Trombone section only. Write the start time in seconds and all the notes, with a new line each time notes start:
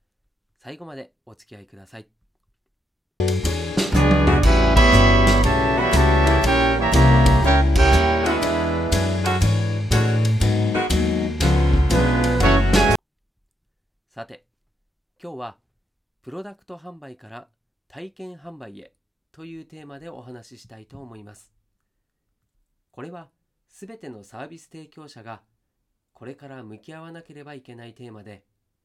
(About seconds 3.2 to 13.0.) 3.94 G#3 B3 D4
4.45 G3 C#4 E4
4.77 E3 G3 B3
5.43 C#3 E3 A3
5.77 E3 G3 B3
5.92 C#3 E3 A3
6.43 C#4 E4 G4
6.75 E3 G3 A#3
6.92 E3 G3 A#3
7.44 C#4 E4 G4
7.75 C#4 E4 G4
8.26 G#3 B3 E4
11.91 F3 G#3 B3
12.43 E3 A3 C#4
12.74 C#3 E3 G#3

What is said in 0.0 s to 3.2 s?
最後までお付き合いください。